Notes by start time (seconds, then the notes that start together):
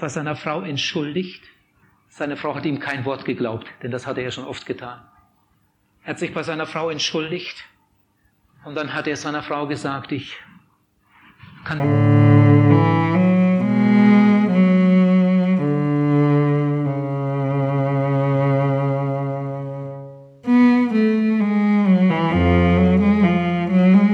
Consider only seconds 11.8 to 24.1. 11.84 A2 D3
12.70 E3
13.15 F#3
13.60 B2 G#3
14.52 F#3
15.63 D3
16.85 C#3
20.45 B3
20.94 A3
21.40 G#3
21.87 F#3
22.09 E3
22.31 F2 F3
22.77 F#3
23.01 G#3
23.23 F3
23.70 F#3
23.94 G#3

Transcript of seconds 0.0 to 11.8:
bei seiner Frau entschuldigt seine Frau hat ihm kein Wort geglaubt, denn das hat er schon oft getan. Er hat sich bei seiner Frau entschuldigt und dann hat er seiner Frau gesagt, ich kann